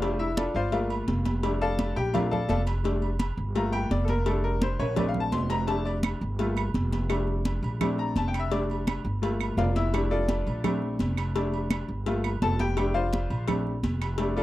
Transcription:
Already playing: upright bass F1, grand piano F4 C5 D5 F5
0.01 grand piano G3 A3 D4, cowbell, high conga, low agogo
0.19 grand piano E4 E5, high conga, low agogo
0.37 grand piano D4 F4 A4 D5, cowbell, high conga, low agogo
0.54 upright bass G1, grand piano F4 C5 D5 F5
0.72 grand piano A3 A#3 F4 A#4 D5 F5, cowbell, high conga, low agogo
0.90 high conga, low agogo
1.08 upright bass F1, cowbell, high conga
1.25 cowbell, high conga, low agogo
1.43 grand piano G3 A3 D4, cowbell, high conga, low agogo
1.61 grand piano A4 D5 F5 A5, high conga
1.79 cowbell, high conga, low agogo
1.96 upright bass A#1, grand piano G4 G5, high conga, low agogo
2.13 grand piano A3 C4 D4 F4 A#4 D5 F5, cowbell, high conga, low conga, low agogo
2.31 grand piano A4 D5 F5 A5, high conga, low conga
2.49 upright bass F1, grand piano A4 D5 F5 A5, cowbell, high conga, low timbale, low agogo
2.67 cowbell, high conga, low agogo
2.83 grand piano G3 A3 D4, cowbell, high conga, low agogo
3.02 high conga, low agogo
3.19 cowbell, high conga, low agogo
3.37 upright bass G1
3.55 grand piano A3 A#3 F4 A#5, cowbell, high conga, low agogo
3.72 grand piano G5, high conga, low agogo
3.91 upright bass F1, grand piano D5, cowbell, high conga
4.05 grand piano A4, cowbell
4.09 grand piano A#4, high conga, low agogo
4.26 grand piano G3 A3 D4 A4, cowbell, high conga, low agogo
4.44 grand piano A#4, high conga
4.62 grand piano C5, cowbell, high conga, low agogo
4.79 upright bass A#1, grand piano C#5, high conga, high timbale, low agogo
4.96 grand piano A3 C4 D4 D5, cowbell, high conga, low conga, high timbale, low agogo
5.09 grand piano F5
5.14 high conga, low conga
5.20 grand piano A5
5.32 upright bass F1, grand piano C6, cowbell, high conga, low timbale, low agogo
5.50 grand piano A#5, cowbell, high conga, low timbale, low agogo
5.67 grand piano G3 A3 D4 A5, cowbell, high conga, low agogo
5.85 grand piano D5, high conga, low agogo
6.03 cowbell, high conga, low agogo, claves
6.21 upright bass G1
6.39 grand piano A3 A#3 F4, cowbell, high conga, low agogo
6.56 high conga, low agogo, claves
6.74 upright bass F1, cowbell, high conga
6.92 cowbell, high conga, low agogo
7.09 grand piano G3 A3 D4, cowbell, high conga, low agogo, claves
7.27 high conga
7.45 cowbell, high conga, low agogo
7.63 upright bass A#1, high conga, low agogo
7.81 grand piano A3 C4 D4, cowbell, high conga, low conga, low agogo, claves
7.98 grand piano A#5, high conga
8.16 upright bass F1, grand piano A5, cowbell, high conga, low agogo
8.28 grand piano G5
8.34 cowbell, high conga, low agogo, claves
8.39 grand piano E5
8.51 grand piano G3 A3 D4 D5, cowbell, high conga, low agogo
8.70 high conga, low agogo
8.87 cowbell, high conga, low agogo, claves
9.04 upright bass G1
9.22 grand piano A3 A#3 F4, cowbell, high conga, low agogo
9.40 high conga, low agogo, claves
9.57 upright bass F1, grand piano F4 A#4 D5 F5, cowbell, high conga, low timbale
9.76 grand piano E4 E5, cowbell, high conga, low agogo
9.92 grand piano G3 A3 D4, cowbell, high conga, low agogo, claves
10.11 grand piano D4 F4 A4 D5, high conga
10.29 cowbell, high conga, low agogo
10.47 upright bass A#1, high conga, low agogo
10.64 grand piano A3 C4 D4, cowbell, high conga, low conga, low agogo, claves
10.82 high conga
10.99 upright bass F1, cowbell, high conga, low agogo
11.17 cowbell, high conga, low agogo, claves
11.35 grand piano G3 A3 D4, cowbell, high conga, low agogo
11.52 high conga, low agogo
11.70 cowbell, high conga, low agogo, claves
11.88 upright bass G1
12.06 grand piano A3 A#3 F4, cowbell, high conga, low agogo
12.24 high conga, low agogo, claves
12.42 upright bass F1, grand piano A4 A5, cowbell, high conga, low timbale
12.59 grand piano G4 G5, cowbell, high conga, low agogo
12.77 grand piano G3 A3 D4, cowbell, high conga, low agogo, claves
12.94 grand piano F4 C5 D5 F5, high conga
13.13 cowbell, high conga, low agogo
13.30 upright bass A#1, high conga, low agogo
13.47 grand piano A3 C4 D4, cowbell, high conga, low conga, low agogo, claves
13.67 high conga
13.83 upright bass F1, cowbell, high conga, low agogo
14.02 cowbell, high conga, low agogo, claves
14.18 grand piano G3 A3 D4, cowbell, high conga, low agogo
14.37 grand piano D4 F4 A4 D5, high conga, low agogo

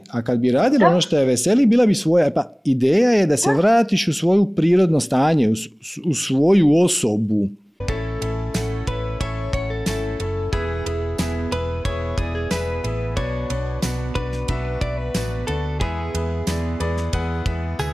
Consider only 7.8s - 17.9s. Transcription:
Already playing: grand piano B3, clean electric guitar B4
7.88 fingered electric bass A1, steel-string acoustic guitar A2 A3 C#4 E4 A4, grand piano A2 C#4 E4 A4 C#5 E5, clean electric guitar A4, kick, ride
8.21 fingered electric bass A1, grand piano C#4 E4 A4 C#5 E5, steel-string acoustic guitar C#4 E4 A4, ride
8.54 fingered electric bass A1, steel-string acoustic guitar A2 A3 C#4 E4 A4, grand piano C#4 E4 A4 C#5 F#5, snare, ride, tambourine
8.87 fingered electric bass A1, grand piano C#4 E4 A4 C#5 E5, steel-string acoustic guitar C#4 E4 A4, clean electric guitar B4, kick, ride
9.20 fingered electric bass A1, steel-string acoustic guitar A3 C#4 E4 A4, grand piano C#4 E4 A4 C#5 E5, clean electric guitar C#5, kick, ride
9.53 fingered electric bass A1, grand piano C#4 E4 A4 C#5 F#5, steel-string acoustic guitar C#4 E4 A4, clean electric guitar C#5, kick, ride
9.70 clean electric guitar A4
9.86 fingered electric bass G#1, steel-string acoustic guitar A2 A3 C#4 E4 A4, grand piano C#4 E4 A4 C#5 E5, clean electric guitar A4, snare, ride, tambourine
10.19 fingered electric bass F#1, grand piano C#4 E4 A4 C#5 E5, steel-string acoustic guitar C#4 E4 A4, ride
10.53 fingered electric bass E1, steel-string acoustic guitar E2 B2 E3 B3 E4 G#4, grand piano E3 B3 E4 G#4 B4 E5, clean electric guitar G#4, kick, ride
10.85 fingered electric bass E1, steel-string acoustic guitar E3 B3 E4 G#4, grand piano B3 E4 G#4 B4 E5, ride
11.18 fingered electric bass E1, steel-string acoustic guitar E2 B2 E3 B3 E4 G#4, grand piano B3 E4 G#4 B4 E5, snare, ride, tambourine
11.51 fingered electric bass E1, steel-string acoustic guitar E3 B3 E4 G#4, grand piano B3 E4 G#4 B4 E5, clean electric guitar B4, ride
11.85 fingered electric bass E1, steel-string acoustic guitar E3 B3 E4 G#4, grand piano B3 E4 G#4 B4 E5, clean electric guitar C#5, kick, ride
12.18 fingered electric bass E1, steel-string acoustic guitar E3 B3 E4 G#4, grand piano B3 E4 G#4 B4 D5, clean electric guitar G#4, kick, ride
12.35 clean electric guitar G#4
12.51 fingered electric bass E1, steel-string acoustic guitar E2 B2 E3 B3 E4 G#4, grand piano B3 E4 G#4 B4 E5, clean electric guitar B4, snare, ride, tambourine
12.83 fingered electric bass A1, steel-string acoustic guitar E3 B3 E4 G#4, grand piano B3 E4 G#4 B4 E5, ride
13.16 fingered electric bass B1, steel-string acoustic guitar B2 F#3 B3 D4 F#4, grand piano B2 B3 D4 F#4 B4 D5, clean electric guitar C#5, kick, ride
13.49 fingered electric bass B1, grand piano B3 D4 F#4 B4 D5, steel-string acoustic guitar B3 D4 F#4, ride
13.82 fingered electric bass B1, steel-string acoustic guitar B2 F#3 B3 D4 F#4, grand piano B3 D4 F#4 B4 D5, snare, ride, tambourine
14.15 fingered electric bass B1, grand piano B3 D4 F#4 B4 D5, steel-string acoustic guitar B3 D4, clean electric guitar B4, kick, ride
14.32 snare
14.48 fingered electric bass B1, steel-string acoustic guitar F#3 B3 D4 F#4, grand piano B3 D4 F#4 B4 E5, kick, ride
14.81 fingered electric bass B1, grand piano B3 D4 F#4 B4 E5, steel-string acoustic guitar B3 D4 F#4, clean electric guitar D5, kick, ride
14.98 clean electric guitar B4
15.14 fingered electric bass A1, steel-string acoustic guitar B2 F#3 B3 D4 F#4, grand piano B3 D4 F#4 B4 D5, snare, ride, tambourine
15.47 fingered electric bass D2, grand piano B3 D4 F#4 B4 D5, steel-string acoustic guitar B3 D4 F#4, clean electric guitar A4, ride
15.80 steel-string acoustic guitar E2 B2 E3 G#3 B3 G#4, fingered electric bass E2, grand piano E3 B3 E4 G#4 B4 E5, clean electric guitar G#4, kick, ride
16.14 fingered electric bass E2, steel-string acoustic guitar E3 G#3 B3 G#4, grand piano B3 E4 G#4 B4 E5, ride
16.47 steel-string acoustic guitar E2 B2 E3 G#3 B3 G#4, fingered electric bass E2, grand piano B3 E4 G#4 B4 D5, snare, ride, tambourine
16.80 fingered electric bass E2, steel-string acoustic guitar E3 G#3 B3 G#4, grand piano B3 E4 G#4 B4 D5, ride
16.97 snare
17.13 fingered electric bass E2, steel-string acoustic guitar E3 G#3 B3 G#4, grand piano B3 E4 G#4 B4 F#5, kick, ride
17.46 fingered electric bass E2, steel-string acoustic guitar E3 G#3 B3 G#4, grand piano B3 E4 G#4 B4 E5, kick, ride
17.79 fingered electric bass D2, steel-string acoustic guitar E2 B2 E3 G#3 B3 G#4, grand piano B3 E4 G#4 B4 E5, clean electric guitar G#4, high tom, tambourine

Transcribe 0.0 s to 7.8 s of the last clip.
A kad bi radila Da. ono što je veseli, bila bi svoja. Pa ideja je da se vratiš u svoju prirodno stanje, u, u svoju osobu.